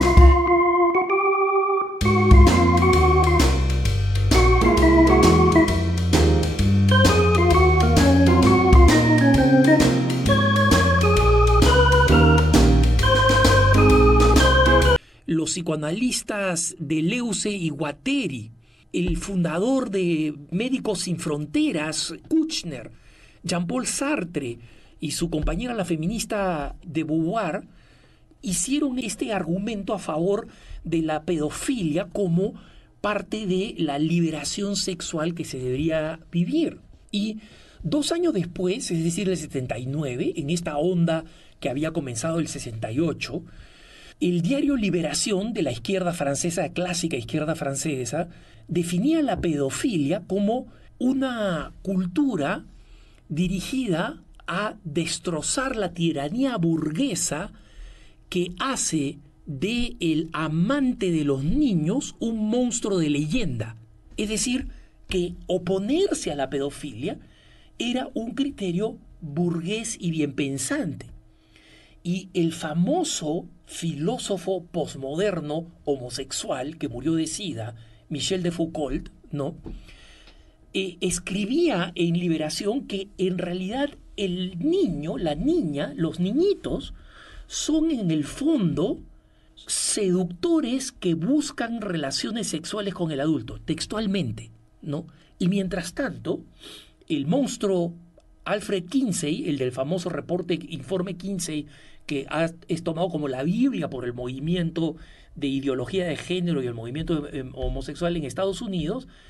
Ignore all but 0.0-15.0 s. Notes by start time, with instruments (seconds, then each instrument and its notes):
Already playing: tonewheel organ C2
0.01 tonewheel organ F4, snare, open hi-hat
0.17 kick, crash
0.47 tonewheel organ F4
0.95 tonewheel organ F#4
1.10 tonewheel organ G4
2.01 tonewheel organ G#2, kick, ride
2.05 tonewheel organ F#4
2.31 tonewheel organ F4, kick, ride
2.47 tonewheel organ F2, hollow-body jazz guitar A#3 C4, snare, hi-hat pedal, ride
2.52 tonewheel organ F4
2.77 ride
2.82 tonewheel organ F#4
2.93 tonewheel organ D#2, kick, ride
3.24 tonewheel organ F4, ride
3.39 tonewheel organ C2, kick, snare, hi-hat pedal, ride
3.70 ride
3.85 tonewheel organ G1, kick, ride
4.15 ride
4.31 tonewheel organ A#1 F#4, kick, snare, hi-hat pedal, ride
4.61 tonewheel organ A#1 F4, hollow-body jazz guitar G#3 A#3 E4, ride
4.77 tonewheel organ C2, kick, ride
4.82 tonewheel organ E4
5.06 hollow-body jazz guitar G#3 A#3 E4, tonewheel organ F#4, ride
5.23 tonewheel organ E2, kick, snare, hi-hat pedal, ride
5.52 tonewheel organ E2 E4, ride
5.68 tonewheel organ F2, kick, ride
5.97 ride
6.13 tonewheel organ D#2, hollow-body jazz guitar F3 G#3 D#4 G4, kick, snare, hi-hat pedal, ride
6.43 tonewheel organ D#2, ride
6.59 tonewheel organ G2, kick, ride
6.88 tonewheel organ C5, ride
7.05 tonewheel organ F2, kick, snare, hi-hat pedal, ride
7.09 tonewheel organ G#4
7.35 tonewheel organ F4, ride
7.50 tonewheel organ D#2, kick, ride
7.54 tonewheel organ F#4
7.80 tonewheel organ A#3, ride
7.96 tonewheel organ F2 C#4, kick, snare, hi-hat pedal, ride
8.26 hollow-body jazz guitar F#3 C4 F4, tonewheel organ F4, ride
8.42 tonewheel organ G#2, kick, snare, ride
8.47 tonewheel organ F#4
8.57 tonewheel organ F#2
8.73 tonewheel organ D#2 F4, kick, ride
8.88 tonewheel organ A#2 D#4, snare, hi-hat pedal, ride
9.18 tonewheel organ C#4, ride
9.34 tonewheel organ C#3 C4, kick, ride
9.64 tonewheel organ D#4, ride
9.80 tonewheel organ C3, hollow-body jazz guitar F3 A#3 C4, kick, snare, hi-hat pedal, ride
10.10 ride
10.26 tonewheel organ G#2 C#5, kick, ride
10.56 ride
10.71 tonewheel organ F2, kick, snare, hi-hat pedal, ride
11.01 tonewheel organ G#4, ride
11.16 tonewheel organ A#1, kick, ride
11.47 ride
11.62 tonewheel organ C#2, kick, snare, hi-hat pedal, ride
11.66 tonewheel organ B4
11.92 ride
12.08 tonewheel organ D#2, hollow-body jazz guitar D#3 A#3 C#4 G4, kick, ride
12.12 tonewheel organ A#4
12.38 ride
12.54 tonewheel organ A#1, hollow-body jazz guitar D#3 A#3 C#4 G4, kick, snare, hi-hat pedal, ride
12.83 ride
12.99 tonewheel organ G#1, kick, ride
13.03 tonewheel organ C5
13.14 snare
13.29 snare, ride
13.44 tonewheel organ G1, kick, snare, hi-hat pedal, ride
13.74 hollow-body jazz guitar G#3 C4 D#4, tonewheel organ G#4, ride
13.90 tonewheel organ A#1, kick, ride
14.20 snare, ride
14.36 tonewheel organ C2, kick, snare, hi-hat pedal, ride
14.40 tonewheel organ C5
14.66 hollow-body jazz guitar B3 E4 G#4, ride
14.81 tonewheel organ C#2 B4, kick, ride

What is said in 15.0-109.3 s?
los psicoanalistas de Leuce y Guatteri, el fundador de Médicos Sin Fronteras, Kuchner, Jean-Paul Sartre y su compañera la feminista de Beauvoir, hicieron este argumento a favor de la pedofilia como parte de la liberación sexual que se debería vivir. Y dos años después, es decir, el 79, en esta onda que había comenzado el 68, el diario Liberación de la izquierda francesa, clásica izquierda francesa, definía la pedofilia como una cultura dirigida a destrozar la tiranía burguesa que hace de el amante de los niños un monstruo de leyenda. Es decir, que oponerse a la pedofilia era un criterio burgués y bien pensante. Y el famoso filósofo posmoderno homosexual que murió de sida, Michel de Foucault, ¿no? Eh, escribía en Liberación que en realidad el niño, la niña, los niñitos, son en el fondo seductores que buscan relaciones sexuales con el adulto, textualmente, ¿no? Y mientras tanto, el monstruo Alfred Kinsey, el del famoso reporte Informe Kinsey, que es tomado como la Biblia por el movimiento de ideología de género y el movimiento em, homosexual en Estados Unidos,